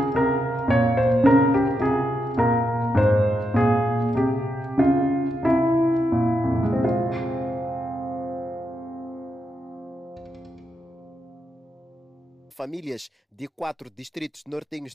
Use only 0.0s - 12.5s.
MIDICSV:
0, 0, Header, 1, 2, 480
1, 0, Start_track
1, 0, Key_signature, -4, "minor"
1, 0, Tempo, 1104972
1, 785, Time_signature, 4, 2, 24, 8
1, 785, Tempo, 1160542
1, 1265, Tempo, 1200000
1, 1745, Tempo, 1273885
1, 2225, Tempo, 1369863
1, 4699, End_track
2, 0, Start_track
2, 0, Title_t, "Grand piano"
2, 0, Program_c, 0, 0
2, 0, Note_on_c, 0, 65, 39
2, 63, Note_on_c, 0, 48, 55
2, 70, Note_on_c, 0, 70, 73
2, 232, Note_off_c, 0, 48, 0
2, 296, Note_on_c, 0, 46, 60
2, 301, Note_off_c, 0, 70, 0
2, 306, Note_on_c, 0, 73, 78
2, 421, Note_off_c, 0, 73, 0
2, 423, Note_on_c, 0, 72, 72
2, 470, Note_off_c, 0, 46, 0
2, 536, Note_on_c, 0, 49, 60
2, 541, Note_off_c, 0, 72, 0
2, 547, Note_on_c, 0, 70, 76
2, 665, Note_off_c, 0, 70, 0
2, 670, Note_on_c, 0, 67, 65
2, 715, Note_off_c, 0, 49, 0
2, 765, Note_off_c, 0, 65, 0
2, 779, Note_on_c, 0, 48, 58
2, 782, Note_on_c, 0, 65, 34
2, 789, Note_off_c, 0, 67, 0
2, 789, Note_on_c, 0, 68, 66
2, 953, Note_off_c, 0, 48, 0
2, 990, Note_off_c, 0, 68, 0
2, 1020, Note_on_c, 0, 46, 55
2, 1025, Note_on_c, 0, 70, 69
2, 1195, Note_off_c, 0, 46, 0
2, 1257, Note_on_c, 0, 44, 55
2, 1266, Note_off_c, 0, 70, 0
2, 1268, Note_on_c, 0, 72, 71
2, 1431, Note_off_c, 0, 44, 0
2, 1494, Note_on_c, 0, 46, 58
2, 1503, Note_on_c, 0, 68, 73
2, 1505, Note_off_c, 0, 72, 0
2, 1672, Note_off_c, 0, 46, 0
2, 1709, Note_off_c, 0, 68, 0
2, 1728, Note_off_c, 0, 65, 0
2, 1738, Note_on_c, 0, 48, 54
2, 1746, Note_on_c, 0, 67, 63
2, 1910, Note_off_c, 0, 48, 0
2, 1974, Note_on_c, 0, 49, 50
2, 1980, Note_off_c, 0, 67, 0
2, 1980, Note_on_c, 0, 65, 63
2, 2153, Note_off_c, 0, 49, 0
2, 2220, Note_on_c, 0, 48, 55
2, 2226, Note_off_c, 0, 65, 0
2, 2228, Note_on_c, 0, 64, 59
2, 2395, Note_off_c, 0, 48, 0
2, 2463, Note_on_c, 0, 46, 53
2, 2573, Note_on_c, 0, 41, 50
2, 2608, Note_on_c, 0, 48, 44
2, 2639, Note_off_c, 0, 46, 0
2, 2641, Note_on_c, 0, 56, 44
2, 2676, Note_on_c, 0, 60, 42
2, 2710, Note_off_c, 0, 64, 0
2, 2716, Note_on_c, 0, 65, 55
2, 2805, Control_c, 0, 64, 127
2, 3861, Note_off_c, 0, 41, 0
2, 3895, Note_off_c, 0, 48, 0
2, 3928, Note_off_c, 0, 56, 0
2, 3963, Note_off_c, 0, 60, 0
2, 4004, Note_off_c, 0, 65, 0
2, 4699, End_track
0, 0, End_of_file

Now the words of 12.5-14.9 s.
famílias de quatro distritos nortenhos